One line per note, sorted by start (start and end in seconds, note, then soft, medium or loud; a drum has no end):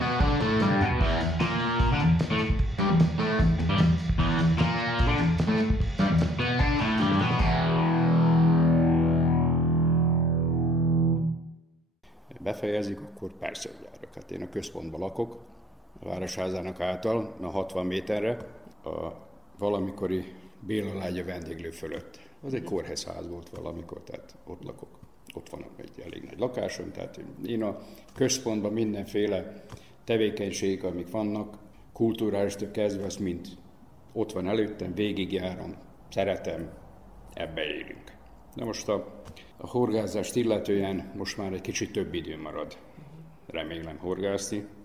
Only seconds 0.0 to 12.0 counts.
0.01 0.20 B2 medium
0.01 0.20 B3 loud
0.01 crash medium
0.20 0.39 D3 loud
0.20 0.40 D4 loud
0.20 kick loud
0.20 tambourine soft
0.20 crash medium
0.40 0.59 A2 loud
0.40 0.60 A3 loud
0.40 tambourine medium
0.40 crash medium
0.60 0.79 G2 medium
0.60 0.80 G3 loud
0.60 snare medium
0.60 tambourine loud
0.70 high tom medium
0.81 1.00 B2 medium
0.81 1.00 B3 loud
0.81 mid tom loud
0.81 tambourine medium
0.91 floor tom loud
1.00 1.19 E2 medium
1.00 1.20 E3 loud
1.00 kick loud
1.00 crash loud
1.00 crash medium
1.21 1.36 E2 medium
1.21 tambourine medium
1.21 crash medium
1.31 snare soft
1.40 1.89 A#2 loud
1.40 1.90 A#3 loud
1.40 snare loud
1.40 tambourine loud
1.40 crash medium
1.60 tambourine soft
1.60 crash medium
1.79 kick loud
1.79 tambourine medium
1.79 crash medium
1.92 2.00 D3 loud
1.92 2.01 D4 loud
2.00 2.16 E2 medium
2.00 tambourine medium
2.00 crash medium
2.19 snare loud
2.19 tambourine medium
2.19 crash medium
2.31 2.39 A2 loud
2.31 2.40 A3 loud
2.38 muted overdriven electric guitar stroke medium
2.38 tambourine medium
2.38 crash medium
2.50 kick medium
2.59 kick loud
2.59 crash medium
2.78 2.88 G2 medium
2.78 2.89 G3 loud
2.78 tambourine medium
2.78 crash medium
2.90 3.05 E2 medium
2.90 snare soft
3.00 snare loud
3.00 tambourine loud
3.00 crash medium
3.19 3.38 A2 loud
3.19 3.39 A3 loud
3.19 tambourine soft
3.19 crash medium
3.38 3.55 E2 medium
3.38 kick loud
3.38 tambourine medium
3.38 crash medium
3.59 3.69 E2 medium
3.59 tambourine medium
3.59 crash medium
3.69 3.77 G2 loud
3.69 3.79 G3 loud
3.77 3.94 E2 medium
3.77 snare loud
3.77 tambourine loud
3.77 crash medium
3.98 tambourine medium
3.98 crash medium
4.10 kick medium
4.18 4.38 E2 loud
4.18 4.38 E3 loud
4.18 kick loud
4.18 crash medium
4.39 4.55 E2 medium
4.39 tambourine medium
4.39 crash medium
4.51 snare soft
4.58 5.07 A#2 loud
4.58 5.08 A#3 loud
4.58 snare loud
4.58 tambourine loud
4.58 crash medium
4.78 tambourine soft
4.78 crash medium
4.99 kick loud
4.99 tambourine medium
4.99 crash loud
5.08 5.18 D3 loud
5.08 5.18 D4 loud
5.17 5.34 E2 medium
5.17 tambourine medium
5.17 crash medium
5.38 snare loud
5.38 tambourine loud
5.38 crash medium
5.48 5.58 A2 medium
5.48 5.58 A3 loud
5.58 muted overdriven electric guitar stroke medium
5.58 tambourine medium
5.58 crash medium
5.70 kick medium
5.80 kick loud
5.80 crash medium
5.98 6.08 G2 medium
5.98 6.09 G3 loud
5.98 tambourine medium
5.98 crash medium
6.09 6.25 E2 medium
6.09 snare soft
6.18 snare loud
6.18 tambourine loud
6.18 crash medium
6.39 6.58 B2 medium
6.39 6.59 B3 loud
6.39 tambourine soft
6.39 crash medium
6.59 6.79 D3 loud
6.59 6.79 D4 loud
6.59 kick loud
6.59 tambourine medium
6.59 crash medium
6.78 6.99 A2 medium
6.78 7.00 A3 loud
6.78 tambourine medium
6.78 crash medium
6.98 7.18 G2 medium
6.98 7.19 G3 loud
6.98 snare medium
6.98 tambourine medium
7.11 snare medium
7.19 7.39 B2 medium
7.19 7.39 B3 loud
7.19 snare medium
7.19 tambourine medium
7.30 snare medium
7.38 11.12 E2 loud
7.38 11.15 B2 loud
7.38 kick loud
7.38 tambourine medium
7.38 splash medium
7.42 11.16 E3 loud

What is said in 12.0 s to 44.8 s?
befejezik, akkor persze, hogy járok. Hát én a központban lakok, a Városházának által, a 60 méterre, a valamikori Béla lágya vendéglő fölött. Az egy kórházház volt valamikor, tehát ott lakok. Ott van egy elég nagy lakásom, tehát én a központban mindenféle tevékenység, amik vannak, kulturális kezdve, az mind ott van előttem, végigjárom, szeretem, ebbe élünk. Na most a, a horgázást illetően most már egy kicsit több idő marad, remélem horgászni,